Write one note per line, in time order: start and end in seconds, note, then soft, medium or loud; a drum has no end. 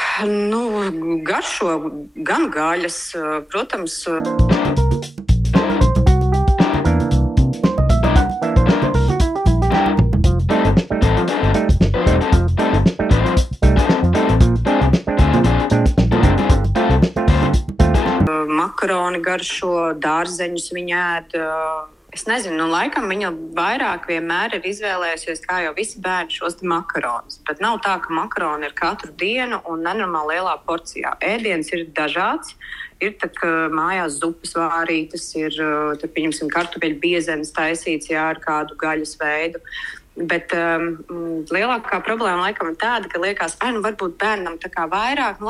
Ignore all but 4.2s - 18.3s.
4.20 4.73 E3 medium
4.20 4.73 A#3 medium
4.20 4.73 D4 medium
4.25 4.79 C5 medium
4.25 closed hi-hat medium
4.39 4.49 A#1 medium
4.39 kick medium
4.39 closed hi-hat soft
4.49 4.66 G3 medium
4.49 4.66 D4 medium
4.49 4.67 E4 medium
4.49 4.67 A#4 medium
4.49 snare loud
4.65 muted fingered electric bass stroke soft
4.65 closed hi-hat soft
4.65 low conga medium
4.77 4.89 C2 loud
4.77 5.01 A#4 medium
4.77 closed hi-hat medium
4.91 closed hi-hat medium
4.91 low conga medium
5.02 closed hi-hat loud
5.18 muted conga soft
5.29 5.51 A#1 medium
5.29 kick medium
5.29 closed hi-hat medium
5.44 snare soft
5.44 closed hi-hat medium
5.54 5.75 G3 loud
5.54 5.75 D4 medium
5.54 5.76 E4 loud
5.54 5.76 A#4 loud
5.54 5.70 C5 medium
5.54 snare loud
5.54 muted conga soft
5.54 high conga medium
5.69 5.81 A#4 loud
5.69 closed hi-hat soft
5.69 high conga medium
5.81 5.93 A#1 loud
5.81 6.08 C5 loud
5.81 kick medium
5.81 closed hi-hat medium
5.81 low conga medium
5.95 6.05 B1 medium
5.95 closed hi-hat medium
5.95 high conga medium
6.06 6.41 C2 loud
6.06 6.34 F#4 loud
6.06 kick loud
6.06 closed hi-hat loud
6.06 muted conga soft
6.21 closed hi-hat soft
6.21 muted conga soft
6.32 6.86 G4 medium
6.32 closed hi-hat medium
6.48 kick loud
6.48 closed hi-hat soft
6.59 6.75 G3 medium
6.59 6.75 D4 medium
6.59 6.76 E4 medium
6.59 6.76 A#4 medium
6.59 snare loud
6.74 muted fingered electric bass stroke soft
6.74 closed hi-hat soft
6.74 low conga medium
6.85 6.98 E2 medium
6.85 8.40 E3 medium
6.85 8.41 A#3 medium
6.85 8.42 D4 medium
6.85 7.09 A#4 medium
6.85 closed hi-hat medium
7.00 closed hi-hat medium
7.00 low conga medium
7.11 7.24 C2 medium
7.11 closed hi-hat medium
7.37 7.50 C3 loud
7.37 kick medium
7.37 closed hi-hat medium
7.53 snare soft
7.53 closed hi-hat medium
7.63 7.78 C5 medium
7.63 snare loud
7.63 muted conga soft
7.63 high conga medium
7.78 7.89 C2 medium
7.78 7.90 D#5 loud
7.78 muted conga soft
7.78 high conga medium
7.89 8.04 A#1 medium
7.89 8.05 E5 loud
7.89 kick medium
7.89 closed hi-hat medium
7.89 low conga medium
8.03 8.16 B1 medium
8.03 8.18 G3 medium
8.03 8.17 D4 medium
8.03 8.17 E4 medium
8.03 8.17 A#4 medium
8.03 8.16 D#5 loud
8.03 closed hi-hat soft
8.03 high conga medium
8.16 8.28 C2 loud
8.16 8.43 F#5 loud
8.16 kick loud
8.16 closed hi-hat loud
8.30 closed hi-hat soft
8.30 muted conga soft
8.42 9.16 E3 medium
8.42 9.16 A#3 soft
8.42 9.16 D4 medium
8.42 8.57 E5 loud
8.42 closed hi-hat medium
8.56 8.66 A#1 medium
8.56 8.68 C5 loud
8.56 kick loud
8.56 closed hi-hat soft
8.66 8.83 G3 medium
8.66 8.83 D4 loud
8.66 8.84 E4 medium
8.66 8.84 A#4 medium
8.66 8.83 A#4 medium
8.66 snare loud
8.82 8.95 C5 medium
8.82 muted fingered electric bass stroke soft
8.82 closed hi-hat soft
8.82 low conga medium
8.94 9.06 C2 loud
8.94 9.08 A#4 loud
8.94 open hi-hat medium
9.08 9.21 F#4 medium
9.08 closed hi-hat soft
9.08 low conga medium
9.20 9.35 E4 medium
9.20 kick medium
9.20 closed hi-hat loud
9.35 9.47 G4 medium
9.35 closed hi-hat soft
9.46 9.68 A#1 medium
9.46 9.61 E4 medium
9.46 kick medium
9.46 closed hi-hat medium
9.46 high conga medium
9.62 9.73 G4 medium
9.62 snare soft
9.62 closed hi-hat medium
9.71 9.87 G3 loud
9.71 9.88 D4 loud
9.71 9.88 E4 loud
9.71 9.88 G4 medium
9.71 9.88 A#4 loud
9.71 snare medium
9.71 high conga medium
9.86 10.12 A#4 medium
9.86 high conga medium
9.97 10.11 A#1 medium
9.97 mid tom loud
9.97 low conga medium
10.13 10.23 E1 medium
10.13 floor tom loud
10.13 high conga medium
10.24 10.46 F1 loud
10.24 10.39 F3 medium
10.24 kick loud
10.24 closed hi-hat loud
10.40 closed hi-hat soft
10.49 10.65 G3 medium
10.49 10.64 G3 medium
10.49 10.64 A3 medium
10.49 10.66 C4 medium
10.49 10.66 D#4 medium
10.49 10.64 D#4 medium
10.49 10.66 A4 medium
10.49 closed hi-hat medium
10.65 10.74 G1 medium
10.65 10.70 A3 soft
10.65 10.70 D#4 soft
10.65 closed hi-hat soft
10.77 snare loud
10.90 11.02 G3 medium
10.90 11.02 A3 medium
10.90 11.02 D#4 medium
10.90 muted fingered electric bass stroke soft
11.01 11.15 A1 medium
11.01 11.18 G3 medium
11.01 11.18 C4 medium
11.01 11.18 D#4 medium
11.01 11.18 A4 medium
11.01 kick loud
11.01 closed hi-hat medium
11.17 11.28 F3 medium
11.17 closed hi-hat medium
11.28 11.49 G3 medium
11.28 11.49 C4 medium
11.28 11.49 D#4 loud
11.28 11.49 A4 loud
11.28 closed hi-hat loud
11.43 11.52 G1 medium
11.43 closed hi-hat soft
11.54 11.69 G3 medium
11.54 11.69 A3 medium
11.54 11.69 D#4 medium
11.54 closed hi-hat medium
11.69 11.79 F1 medium
11.69 kick medium
11.69 closed hi-hat medium
11.80 11.92 G1 medium
11.80 11.86 A3 soft
11.80 11.86 D#4 soft
11.80 snare loud
11.94 12.06 F3 medium
11.94 12.15 G3 medium
11.94 12.14 C4 medium
11.94 12.14 D#4 medium
11.94 12.14 C5 medium
12.06 12.19 E1 medium
12.06 12.20 G3 medium
12.06 12.21 A3 medium
12.06 12.21 D#4 medium
12.06 kick medium
12.06 closed hi-hat medium
12.21 12.32 G3 medium
12.21 12.31 C4 medium
12.21 12.31 D#4 medium
12.21 12.31 A4 medium
12.21 closed hi-hat medium
12.32 12.54 F1 loud
12.32 12.46 F3 medium
12.32 kick loud
12.32 closed hi-hat loud
12.48 closed hi-hat soft
12.58 12.74 G3 medium
12.58 12.73 G3 medium
12.58 12.72 A3 medium
12.58 12.74 C4 medium
12.58 12.74 D#4 medium
12.58 12.72 D#4 medium
12.58 12.75 A4 medium
12.58 closed hi-hat medium
12.73 12.83 G1 medium
12.73 12.78 A3 soft
12.73 12.78 D#4 soft
12.73 closed hi-hat soft
12.86 snare loud
12.99 13.10 G3 medium
12.99 13.10 A3 medium
12.99 13.10 D#4 medium
12.99 muted fingered electric bass stroke soft
13.10 13.23 A1 loud
13.10 13.31 G3 loud
13.10 13.31 C4 medium
13.10 13.31 D#4 medium
13.10 13.32 C5 medium
13.10 kick loud
13.10 closed hi-hat medium
13.25 13.36 F3 medium
13.25 closed hi-hat medium
13.37 kick loud
13.37 closed hi-hat loud
13.51 muted fingered electric bass stroke soft
13.51 closed hi-hat soft
13.62 13.75 C2 medium
13.62 13.77 G3 medium
13.62 13.77 A3 medium
13.62 13.77 D#4 medium
13.62 kick medium
13.62 closed hi-hat medium
13.76 13.97 G3 medium
13.76 13.97 C4 medium
13.76 13.96 D#4 medium
13.76 13.96 A4 medium
13.76 kick medium
13.76 snare soft
13.76 closed hi-hat medium
13.89 13.95 A3 soft
13.89 13.94 D#4 soft
13.89 snare loud
14.03 14.13 F2 medium
14.03 14.14 F3 medium
14.03 closed hi-hat soft
14.13 14.30 G3 medium
14.13 14.29 G3 medium
14.13 14.29 A3 medium
14.13 14.31 C4 loud
14.13 14.31 D#4 medium
14.13 14.29 D#4 medium
14.13 14.31 A4 medium
14.13 closed hi-hat loud
14.29 14.41 A1 medium
14.29 closed hi-hat medium
14.41 14.62 A#1 loud
14.41 14.55 A#2 medium
14.41 14.55 F3 medium
14.41 kick loud
14.41 closed hi-hat medium
14.56 closed hi-hat soft
14.65 14.82 F3 medium
14.65 14.81 G#3 medium
14.65 14.82 C4 medium
14.65 14.80 C4 medium
14.65 14.83 D4 medium
14.65 14.80 D4 medium
14.65 14.83 G#4 medium
14.65 closed hi-hat medium
14.81 14.91 C2 medium
14.81 14.86 C4 soft
14.81 14.86 D4 soft
14.81 closed hi-hat soft
14.93 snare loud
14.93 muted conga soft
15.07 15.18 G#3 medium
15.07 15.19 C4 medium
15.07 15.19 D4 medium
15.07 muted fingered electric bass stroke soft
15.18 15.31 D2 loud
15.18 15.34 F3 loud
15.18 15.35 C4 medium
15.18 15.35 D4 medium
15.18 15.35 G#4 loud
15.18 kick medium
15.18 closed hi-hat medium
15.33 15.45 A#2 medium
15.33 15.45 F3 medium
15.33 closed hi-hat medium
15.33 low conga medium
15.44 15.57 A#1 medium
15.44 15.60 F3 medium
15.44 15.61 C4 medium
15.44 15.61 D4 medium
15.44 15.61 G#4 medium
15.44 closed hi-hat loud
15.60 closed hi-hat soft
15.70 15.84 A#2 loud
15.70 15.85 G#3 medium
15.70 15.86 C4 medium
15.70 15.86 D4 loud
15.70 closed hi-hat medium
15.86 kick medium
15.86 snare soft
15.86 closed hi-hat medium
15.97 16.10 A#1 medium
15.97 16.03 C4 soft
15.97 16.03 D4 soft
15.97 snare loud
15.97 high conga medium
16.12 16.23 A#2 medium
16.12 16.23 F3 medium
16.12 16.32 F3 medium
16.12 16.32 C4 medium
16.12 16.31 D4 medium
16.12 16.31 A#4 medium
16.12 closed hi-hat soft
16.12 muted conga soft
16.12 high conga medium
16.23 16.35 F#1 loud
16.23 16.37 G#3 medium
16.23 16.38 C4 medium
16.23 16.38 D4 medium
16.23 kick medium
16.23 closed hi-hat loud
16.23 low conga medium
16.38 16.49 F3 medium
16.38 16.49 C4 medium
16.38 16.48 D4 medium
16.38 16.48 G#4 medium
16.38 closed hi-hat soft
16.38 high conga medium
16.49 16.71 G1 loud
16.49 16.64 G2 medium
16.49 16.64 D3 medium
16.49 kick loud
16.49 closed hi-hat loud
16.64 closed hi-hat soft
16.64 muted conga soft
16.75 16.91 G3 medium
16.75 16.90 A3 medium
16.75 16.89 C4 medium
16.75 16.92 C4 medium
16.75 16.90 F4 medium
16.75 16.92 F4 medium
16.75 16.92 A4 loud
16.75 closed hi-hat medium
16.89 16.99 C2 medium
16.89 16.95 C4 soft
16.89 16.95 F4 soft
16.89 closed hi-hat soft
17.02 snare loud
17.02 muted conga soft
17.16 17.27 A3 medium
17.16 17.28 C4 medium
17.16 17.28 F4 medium
17.16 muted fingered electric bass stroke soft
17.16 closed hi-hat soft
17.16 muted conga soft
17.28 17.40 D2 loud
17.28 17.44 G3 medium
17.28 17.44 C4 medium
17.28 17.45 F4 loud
17.28 17.45 C5 loud
17.28 kick loud
17.28 open hi-hat medium
17.42 17.53 G2 medium
17.42 17.53 D3 medium
17.42 closed hi-hat medium
17.42 low conga medium
17.54 kick medium
17.54 closed hi-hat medium
17.68 muted fingered electric bass stroke soft
17.68 muted conga soft
17.79 17.92 D#2 medium
17.79 17.94 A3 medium
17.79 17.94 C4 medium
17.79 17.94 F4 loud
17.79 kick medium
17.79 closed hi-hat medium
17.79 high conga medium
17.94 18.14 G3 medium
17.94 18.14 C4 medium
17.94 18.14 F4 medium
17.94 18.14 A4 medium
17.94 kick loud
17.94 snare soft
17.94 closed hi-hat medium
18.05 18.20 C4 medium
18.05 18.20 F4 medium
18.05 snare medium
18.05 high conga medium
18.20 18.27 G2 medium
18.20 18.27 D3 medium
18.20 high tom medium
18.20 high conga medium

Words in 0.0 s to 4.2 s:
nu, garšo gan gaļas, protams,